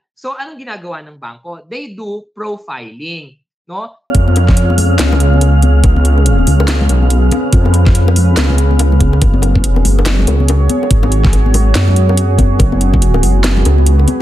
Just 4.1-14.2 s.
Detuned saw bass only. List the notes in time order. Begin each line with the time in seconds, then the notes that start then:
4.15 F2
4.99 C#2
5.84 C#2
6.47 C#2
6.89 B1
7.53 F2
8.37 C#2
9.01 C#2
9.22 F#1
9.66 F1
9.85 F#1
10.27 C#2
10.91 G#1
11.75 F#2
12.60 F#1
13.23 F#1
13.65 C#2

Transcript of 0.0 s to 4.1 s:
So anong ginagawa ng bangko? They do profiling, no?